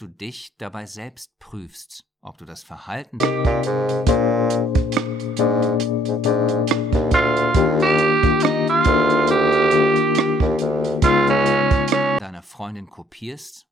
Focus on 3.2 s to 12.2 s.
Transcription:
Already playing: C3 C4 D#4 G4 A#4 C5 D5 D#5
3.20 cross-stick, closed hi-hat
3.45 A#2, kick, closed hi-hat
3.63 G#2, closed hi-hat
3.89 closed hi-hat
4.07 A#2 A#3 C#4 G#4 C5, kick, closed hi-hat
4.14 D4
4.50 closed hi-hat
4.75 kick, closed hi-hat
4.92 closed hi-hat
4.97 cross-stick
5.20 closed hi-hat
5.37 G#2 A#2 A#3 D4 G#4 D5, closed hi-hat
5.62 closed hi-hat
5.80 closed hi-hat
6.05 G#2, closed hi-hat
6.24 G#2 A#2 A#3 D4 G#4 D5, closed hi-hat
6.49 closed hi-hat
6.67 cross-stick, closed hi-hat
6.93 D#2, kick, closed hi-hat
7.11 D2 F4, kick, closed hi-hat
7.37 closed hi-hat
7.54 D#2 D#3 A#3 D4 F4 G4, kick, closed hi-hat
7.80 G4, closed hi-hat
7.98 closed hi-hat
8.23 D#3 A#3 D4 F4 G4, kick, closed hi-hat
8.40 D#4, closed hi-hat
8.45 cross-stick
8.67 F4, closed hi-hat
8.84 D2 A#3 D4 D#4 F4 A#4, kick, closed hi-hat
9.10 closed hi-hat
9.27 G4, closed hi-hat
9.52 closed hi-hat
9.71 D#3 A#3 D4 F4 G4, closed hi-hat
9.96 closed hi-hat
10.15 cross-stick, closed hi-hat
10.40 D#2, kick
10.59 D2, closed hi-hat
10.84 closed hi-hat
11.02 C#2 C#3 G#3 B3 D#4 F4, kick, closed hi-hat
11.27 C#4, closed hi-hat
11.46 closed hi-hat
11.71 kick, closed hi-hat
11.88 closed hi-hat
11.92 C#4, cross-stick

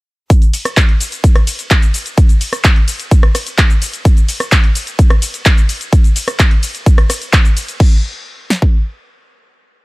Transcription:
0.30 kick, closed hi-hat, cabasa
0.42 closed hi-hat, cabasa
0.54 open hi-hat, ride, cabasa
0.65 cross-stick, closed hi-hat, cabasa
0.77 kick, clap, closed hi-hat, cabasa
0.89 closed hi-hat
1.01 open hi-hat, ride, cabasa
1.12 closed hi-hat, cabasa
1.24 kick, closed hi-hat, cabasa
1.36 cross-stick, closed hi-hat
1.47 open hi-hat, ride, cabasa
1.59 closed hi-hat, cabasa
1.71 kick, clap, closed hi-hat, cabasa
1.82 closed hi-hat, cabasa
1.94 open hi-hat, ride, cabasa
2.06 closed hi-hat, cabasa
2.17 kick, closed hi-hat, cabasa
2.29 closed hi-hat, cabasa
2.41 open hi-hat, ride, cabasa
2.53 cross-stick, closed hi-hat, cabasa
2.64 kick, clap, closed hi-hat, cabasa
2.76 closed hi-hat
2.88 open hi-hat, ride, cabasa
2.99 closed hi-hat, cabasa
3.11 kick, closed hi-hat, cabasa
3.23 cross-stick, closed hi-hat
3.35 cross-stick, open hi-hat, ride, cabasa
3.47 closed hi-hat, cabasa
3.58 kick, clap, closed hi-hat, cabasa
3.70 closed hi-hat, cabasa
3.82 open hi-hat, ride, cabasa
3.93 closed hi-hat, cabasa
4.05 kick, closed hi-hat, cabasa
4.17 closed hi-hat, cabasa
4.29 open hi-hat, ride, cabasa
4.40 cross-stick, closed hi-hat, cabasa
4.52 kick, clap, closed hi-hat, cabasa
4.64 closed hi-hat
4.75 open hi-hat, ride, cabasa
4.87 closed hi-hat, cabasa
4.99 kick, closed hi-hat, cabasa
5.10 cross-stick, closed hi-hat
5.22 open hi-hat, ride, cabasa
5.34 closed hi-hat, cabasa
5.46 kick, clap, closed hi-hat, cabasa
5.58 closed hi-hat, cabasa
5.69 open hi-hat, ride, cabasa
5.81 closed hi-hat, cabasa
5.93 kick, closed hi-hat, cabasa
6.04 closed hi-hat, cabasa
6.16 open hi-hat, ride, cabasa
6.28 cross-stick, closed hi-hat, cabasa
6.39 kick, clap, closed hi-hat, cabasa
6.51 closed hi-hat
6.63 open hi-hat, ride, cabasa
6.75 closed hi-hat, cabasa
6.86 kick, closed hi-hat, cabasa
6.98 cross-stick, closed hi-hat
7.10 cross-stick, open hi-hat, ride, cabasa
7.22 closed hi-hat, cabasa
7.33 kick, clap, closed hi-hat, cabasa
7.45 closed hi-hat, cabasa
7.57 open hi-hat, ride, cabasa
7.68 closed hi-hat, cabasa
7.80 kick, crash
8.50 snare
8.62 kick

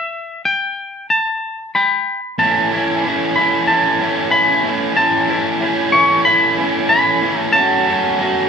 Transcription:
Already playing: E5
0.45 G5
1.10 A5
1.75 G5 B5
2.38 A2 E3 A3 C#4 E4 A5
2.71 A2 E3 A3 C#4 E4
3.03 A2 E3 A3 C#4 E4
3.36 A2 E3 A3 C#4 E4 B5
3.67 A2 E3 A3 C#4 E4 A5
4.00 A2 E3 A3 C#4 E4
4.31 A2 E3 A3 C#4 E4 B5
4.64 A2 E3 A3 C#4 E4
4.96 A2 E3 A3 C#4 E4 A5
5.29 A2 E3 A3 C#4 E4
5.61 A2 E3 A3 C#4 E4
5.92 A2 E3 A3 C#4 E4 C#6
6.25 A2 E3 A3 C#4 E4 B5
6.58 A2 E3 A3 C#4 E4
6.89 A2 E3 A3 C#4 E4 B5
7.22 A2 E3 A3 C#4 E4
7.40 A5
7.53 F#3 A3 C#4 F#4 A5
7.86 F#3 A3 C#4 F#4
8.19 F#3 A3 C#4 F#4

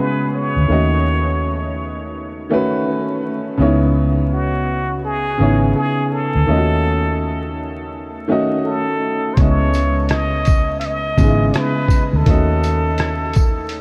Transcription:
Already playing: C#3 G#3 B3 E4 F#4
0.00 B4
0.34 C#5
0.56 D2
0.68 D#2 D#3 A3 C#4 F#4 D#5
2.49 D#3 A3 C#4 F#4
2.54 B4
3.57 C#2 C#3 B3 D#4 E4
3.62 C#5
4.33 F#4
5.04 G#4
5.38 G#1 C#3 B3 D#4 E4
5.42 C#5
5.75 G#4
6.12 A4
6.35 D2
6.46 D#2 D#3 A3 C#4 F4
6.51 D#5
6.56 F#4
8.28 D#3 A3 C#4 F#4
8.32 D#5
8.66 A4
9.34 C#2 C#3 C5, kick, closed hi-hat
9.38 G#3 B3 E4 C#5 D#5
9.74 closed hi-hat, tambourine
10.09 D#5, cross-stick, closed hi-hat
10.45 kick, closed hi-hat, tambourine
10.79 E5, closed hi-hat
10.85 D#5
11.17 G#1 C#3 G#3 B3 D#4, kick, closed hi-hat, tambourine
11.22 G#4
11.27 E4
11.54 cross-stick, closed hi-hat
11.58 B4
11.89 kick, closed hi-hat, tambourine
12.13 D2 A4
12.26 D#2 D#3 A3 C#4 F#4, kick, closed hi-hat
12.30 D#5
12.63 closed hi-hat, tambourine
12.98 cross-stick, closed hi-hat
13.33 kick, closed hi-hat, tambourine
13.69 closed hi-hat

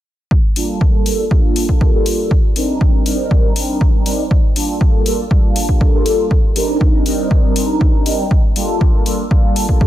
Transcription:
0.31 kick
0.56 G3 A#3 D4 F4 A4, open hi-hat
0.81 kick
1.06 G3 A#3 D4 F4 A4, open hi-hat
1.31 G3 A#3 D4 F4 A4, kick
1.56 open hi-hat
1.69 G3 A#3 D4 F4 A4, kick
1.81 kick
1.94 G3 A#3 D4 F4 A4
2.06 open hi-hat
2.31 kick
2.56 G3 C4 D4 D#4 A#4, open hi-hat
2.81 kick
3.06 G3 C4 D4 D#4 A#4, open hi-hat
3.31 kick
3.56 G3 C4 D4 D#4 A#4, open hi-hat
3.81 kick
4.06 G3 C4 D4 D#4 A#4, open hi-hat
4.31 kick
4.56 G3 A#3 D4 F4 A4, open hi-hat
4.81 kick
5.06 G3 A#3 D4 F4 A4, open hi-hat
5.31 G3 A#3 D4 F4 A4, kick
5.56 open hi-hat
5.68 G3 A#3 D4 A4, kick
5.81 kick
5.93 G3 A#3 D4 F4 A4
6.06 open hi-hat
6.31 kick
6.55 G3 C4 D4 D#4 A#4, open hi-hat
6.81 kick
7.06 G3 C4 D4 D#4 A#4, open hi-hat
7.31 kick
7.56 G3 C4 D4 D#4 A#4, open hi-hat
7.81 kick
8.06 G3 C4 D4 D#4 A#4, open hi-hat
8.31 kick
8.56 G3 A#3 D4 F4 A4, open hi-hat
8.81 kick
9.06 G3 A#3 D4 F4 A4, open hi-hat
9.31 G3 A#3 D4 F4 A4, kick
9.56 open hi-hat
9.68 G3 A#3 D4 F4 A4, kick
9.81 kick

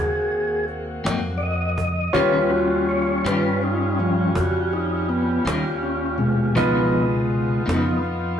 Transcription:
Already playing: D#2 A#3 C4 F#4 G#4 A#4 D#5
0.31 cajon slap
0.68 cajon slap
1.04 F2 G#2 F#3 A#3 C4, cajon slap
1.38 D5, cajon slap
1.43 D#5
1.78 cajon bass
2.13 D#2 D#3 G3 C#4 F4 G4 B4 C#5, cajon bass
2.17 F4
2.50 F#4, cajon slap
2.88 C#5, cajon slap
2.90 cajon slap
3.24 G2 D#3 G3 C#4 F4 B4, cajon slap
3.61 D#4, cajon slap
3.98 F3 G3 C#4, cajon slap
4.35 F2 F#4 G4, cajon bass
4.72 D#4, cajon slap
5.09 B3, cajon slap
5.45 D#2 D#3 G3 C#4 F4, cajon slap
5.83 C#4, cajon slap
6.18 B2 G#3, cajon slap
6.55 C#2 C#3 F3 B3 D#4 F4 B4 D#5, cajon bass
6.93 cajon slap
7.30 cajon slap
7.66 F2 C#3 F3 B3 D#4, cajon slap
8.04 cajon slap

